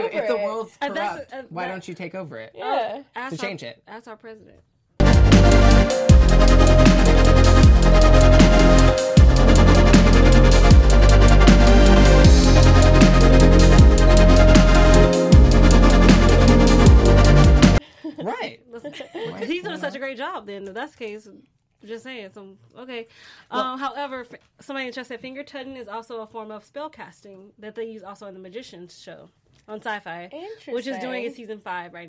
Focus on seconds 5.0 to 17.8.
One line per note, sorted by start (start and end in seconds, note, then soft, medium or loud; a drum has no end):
5.00 5.11 G1 medium
5.00 5.11 A#3 loud
5.00 5.11 D4 medium
5.00 5.11 F4 medium
5.00 5.11 G4 medium
5.00 5.11 D5 loud
5.13 5.50 G1 loud
5.13 5.50 A#3 medium
5.13 5.50 D4 medium
5.13 5.50 F4 medium
5.13 5.50 G4 medium
5.13 5.50 F5 medium
5.13 kick medium
5.13 closed hi-hat medium
5.32 5.50 D5 medium
5.32 snare loud
5.32 closed hi-hat medium
5.51 5.59 G1 loud
5.51 5.60 A#3 loud
5.51 5.60 D4 medium
5.51 5.60 F4 medium
5.51 5.60 G4 medium
5.51 5.67 D5 medium
5.51 5.60 F5 loud
5.51 closed hi-hat medium
5.61 5.79 G1 loud
5.61 5.81 A#3 medium
5.61 5.81 D4 medium
5.61 5.81 F4 medium
5.61 5.81 G4 medium
5.61 5.81 D5 medium
5.71 closed hi-hat medium
5.90 6.13 C5 loud
5.90 open hi-hat medium
6.09 6.65 F1 medium
6.09 6.65 C4 medium
6.09 6.65 D#4 medium
6.09 6.65 F4 medium
6.09 6.65 G#4 medium
6.09 6.65 D#5 loud
6.09 kick loud
6.09 closed hi-hat medium
6.09 ride soft
6.29 closed hi-hat medium
6.48 closed hi-hat medium
6.67 7.61 F1 loud
6.67 7.61 C4 medium
6.67 7.61 D#4 medium
6.67 7.61 F4 medium
6.67 7.61 G#4 medium
6.67 7.61 D#5 medium
6.67 6.82 D#5 medium
6.67 closed hi-hat medium
6.86 snare loud
6.86 closed hi-hat medium
6.86 ride soft
7.05 7.13 A#4 loud
7.05 closed hi-hat medium
7.15 7.21 C5 medium
7.24 7.31 C5 medium
7.24 closed hi-hat medium
7.44 open hi-hat medium
7.63 8.19 F1 loud
7.63 8.19 F4 medium
7.63 8.18 D#5 loud
7.63 kick loud
7.63 closed hi-hat medium
7.63 ride soft
7.82 closed hi-hat medium
7.92 7.98 D#5 medium
8.01 8.08 D#5 medium
8.01 closed hi-hat medium
8.21 8.57 F1 medium
8.21 8.57 C4 medium
8.21 8.57 D#4 medium
8.21 8.57 F4 medium
8.21 8.57 G#4 medium
8.21 8.36 D#5 medium
8.21 8.57 F5 medium
8.21 closed hi-hat medium
8.40 snare loud
8.40 closed hi-hat medium
8.40 ride soft
8.59 8.67 F1 loud
8.59 8.67 C4 loud
8.59 8.67 D#4 medium
8.59 8.67 F4 medium
8.59 8.67 G#4 medium
8.59 8.67 F5 loud
8.59 closed hi-hat medium
8.69 8.87 F1 loud
8.69 8.89 C4 medium
8.69 8.89 D#4 medium
8.69 8.89 F4 medium
8.69 8.89 G#4 medium
8.69 8.89 D#5 loud
8.79 closed hi-hat medium
8.88 8.94 C5 loud
8.98 9.04 C5 medium
8.98 open hi-hat medium
9.17 9.73 F1 medium
9.17 9.72 A#3 medium
9.17 9.72 D4 medium
9.17 9.72 F4 medium
9.17 9.72 G#4 medium
9.17 9.72 D5 loud
9.17 kick loud
9.17 closed hi-hat medium
9.17 ride medium
9.36 closed hi-hat medium
9.55 closed hi-hat medium
9.74 10.72 F1 loud
9.74 10.68 A#3 medium
9.74 10.68 D4 medium
9.74 10.68 F4 medium
9.74 10.68 G#4 medium
9.74 10.68 D5 medium
9.74 9.90 D5 medium
9.74 closed hi-hat medium
9.94 snare loud
9.94 closed hi-hat medium
9.94 ride soft
10.13 10.21 A#4 medium
10.13 closed hi-hat medium
10.23 10.29 C5 medium
10.32 10.38 C5 medium
10.32 closed hi-hat medium
10.51 open hi-hat medium
10.71 11.27 G1 medium
10.71 11.26 F4 medium
10.71 kick loud
10.71 closed hi-hat medium
10.71 ride soft
10.90 10.96 D5 medium
10.90 closed hi-hat medium
11.00 11.06 D5 medium
11.09 closed hi-hat medium
11.28 11.65 G1 loud
11.28 11.65 A#3 medium
11.28 11.65 D4 medium
11.28 11.65 F4 medium
11.28 11.65 G4 medium
11.28 11.65 F5 medium
11.28 closed hi-hat medium
11.48 11.65 D5 medium
11.48 snare loud
11.48 closed hi-hat medium
11.48 ride soft
11.67 11.94 G1 loud
11.67 11.94 A#3 medium
11.67 11.94 D4 medium
11.67 11.94 F4 medium
11.67 11.94 G4 medium
11.67 11.82 D5 medium
11.67 11.94 G5 medium
11.67 closed hi-hat medium
11.86 closed hi-hat medium
11.96 12.23 G1 loud
11.96 12.22 A#3 medium
11.96 12.22 D4 medium
11.96 12.22 F4 medium
11.96 12.22 G4 medium
11.96 12.22 C5 medium
12.05 12.28 C5 medium
12.05 open hi-hat medium
12.23 12.80 F1 medium
12.23 13.37 F3 medium
12.23 13.37 C4 medium
12.23 12.80 D#4 medium
12.23 13.38 D#4 medium
12.23 12.80 F4 medium
12.23 12.80 G#4 medium
12.23 kick loud
12.23 closed hi-hat medium
12.23 crash medium
12.23 ride soft
12.27 13.39 G#4 loud
12.44 closed hi-hat medium
12.63 closed hi-hat medium
12.82 13.77 F1 loud
12.82 13.76 C4 medium
12.82 13.76 D#4 medium
12.82 13.76 F4 medium
12.82 13.76 G#4 medium
12.82 12.97 D#5 medium
12.82 13.76 D#5 medium
12.82 closed hi-hat medium
13.01 snare loud
13.01 closed hi-hat medium
13.01 ride soft
13.21 13.29 A#4 medium
13.21 closed hi-hat medium
13.30 13.37 C5 medium
13.39 13.75 F3 loud
13.39 13.76 C4 medium
13.39 13.76 D#4 medium
13.39 13.77 G#4 loud
13.39 13.46 C5 medium
13.39 closed hi-hat medium
13.59 open hi-hat loud
13.77 14.34 F1 medium
13.77 14.91 F3 loud
13.77 14.91 C4 medium
13.77 14.34 C4 loud
13.77 14.34 D#4 medium
13.77 14.92 D#4 medium
13.77 14.34 F4 medium
13.77 14.34 G#4 medium
13.77 14.34 D#5 loud
13.77 kick loud
13.77 closed hi-hat medium
13.77 ride soft
13.81 14.93 G#4 loud
13.98 closed hi-hat medium
14.08 14.14 D#5 medium
14.17 14.23 D#5 medium
14.17 closed hi-hat medium
14.36 14.73 F1 loud
14.36 14.73 C4 medium
14.36 14.73 D#4 medium
14.36 14.73 F4 medium
14.36 14.73 G#4 medium
14.36 14.51 D#5 medium
14.36 14.73 F5 medium
14.36 closed hi-hat medium
14.55 snare loud
14.55 closed hi-hat medium
14.55 ride soft
14.75 14.82 F1 loud
14.75 14.83 C4 loud
14.75 14.83 D#4 medium
14.75 14.83 F4 medium
14.75 14.83 G#4 medium
14.75 14.83 F5 loud
14.75 closed hi-hat medium
14.84 15.02 F1 loud
14.84 15.04 C4 medium
14.84 15.04 D#4 medium
14.84 15.04 F4 medium
14.84 15.04 G#4 medium
14.84 15.04 D#5 loud
14.93 15.30 F3 loud
14.93 15.30 C4 medium
14.93 15.30 D#4 medium
14.93 15.31 G#4 loud
14.93 closed hi-hat medium
15.04 15.10 C5 loud
15.13 15.19 C5 medium
15.13 open hi-hat medium
15.30 15.88 F1 medium
15.30 16.44 A#3 medium
15.30 15.88 A#3 medium
15.30 16.45 D4 medium
15.30 15.88 D4 medium
15.30 15.88 F4 medium
15.30 15.88 G#4 medium
15.30 15.88 D5 loud
15.30 kick loud
15.30 closed hi-hat medium
15.30 ride soft
15.34 16.46 G#4 loud
15.51 closed hi-hat medium
15.71 closed hi-hat medium
15.90 16.84 F1 medium
15.90 16.84 A#3 medium
15.90 16.84 D4 medium
15.90 16.84 F4 medium
15.90 16.84 G#4 medium
15.90 16.05 D5 medium
15.90 16.84 D5 medium
15.90 closed hi-hat medium
16.09 snare loud
16.09 closed hi-hat medium
16.09 ride soft
16.28 16.36 A#4 medium
16.28 closed hi-hat medium
16.38 16.44 C5 medium
16.47 16.83 A#3 loud
16.47 16.84 D4 medium
16.47 16.84 G#4 loud
16.47 closed hi-hat medium
16.67 open hi-hat medium
16.84 17.42 G1 medium
16.84 17.78 G3 medium
16.84 17.78 D4 medium
16.84 17.42 D4 medium
16.84 17.78 F4 medium
16.84 17.78 A#4 loud
16.84 17.42 D5 loud
16.84 kick loud
16.84 closed hi-hat medium
16.84 ride soft
17.05 17.12 D5 loud
17.05 closed hi-hat medium
17.15 17.21 D5 medium
17.24 closed hi-hat medium
17.44 17.78 G1 medium
17.44 17.78 A#3 medium
17.44 17.78 D4 medium
17.44 17.78 F4 medium
17.44 17.78 G4 medium
17.44 17.78 F5 medium
17.44 kick medium
17.44 closed hi-hat medium
17.63 17.78 D5 medium
17.63 snare loud
17.63 closed hi-hat medium
17.63 ride soft